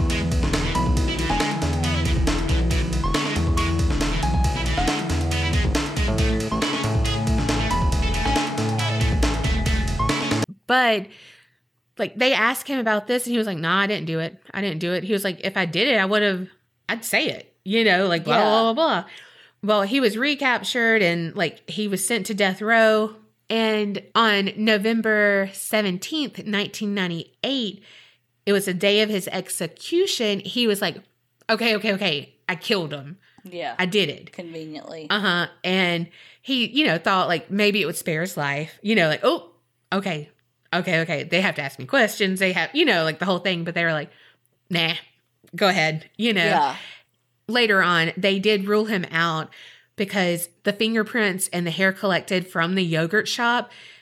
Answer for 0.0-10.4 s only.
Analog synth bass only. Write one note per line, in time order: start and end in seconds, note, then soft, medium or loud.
0.00 0.44 E2 medium
0.43 0.72 E1 loud
0.75 1.26 B1 loud
1.30 1.38 E1 loud
1.62 2.18 E2 medium
2.17 2.46 E1 loud
2.49 3.00 B1 loud
3.04 3.12 E1 loud
3.36 3.92 E2 medium
3.91 4.20 E1 loud
4.23 4.74 B1 loud
4.77 4.86 E1 loud
5.10 5.61 E2 medium
5.64 5.73 G#1 medium
6.08 6.48 A2 medium
6.51 6.60 A1 loud
6.84 7.40 A2 medium
7.38 7.67 A1 loud
7.71 8.22 E1 loud
8.25 8.34 A1 loud
8.58 9.14 A2 medium
9.12 9.41 A1 loud
9.45 9.96 E1 loud
9.99 10.08 A1 loud
10.31 10.44 A2 medium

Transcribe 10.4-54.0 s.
but like they asked him about this and he was like, "Nah, I didn't do it. I didn't do it." He was like, "If I did it, I would have I'd say it." You know, like blah Yeah. blah blah blah. Well, he was recaptured and like he was sent to death row and on November 17th, 1998, it was the day of his execution, he was like, "Okay, okay, okay. I killed him. Yeah. I did it." Conveniently. Uh huh. And he, you know, thought like maybe it would spare his life. You know, like, oh, okay, okay, okay. They have to ask me questions. They have, you know, like the whole thing. But they were like, nah, go ahead. You know. yeah. Later on, they did rule him out because the fingerprints and the hair collected from the yogurt shop